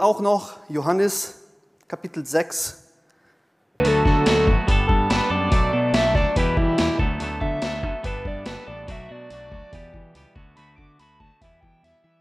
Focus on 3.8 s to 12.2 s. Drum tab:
HH |o-o-o-o-|o-o-o-o-|o-o-o-o-|o-o-o-o-|
SD |-oo---o-|--oo--o-|--o---o-|--------|
BD |-o-ooo--|o--ooo-o|-o-ooo--|o--ooo-o|

HH |o-o-o-o-|
SD |--------|
BD |-o-ooo--|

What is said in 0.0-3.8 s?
auch noch Johannes Kapitel 6,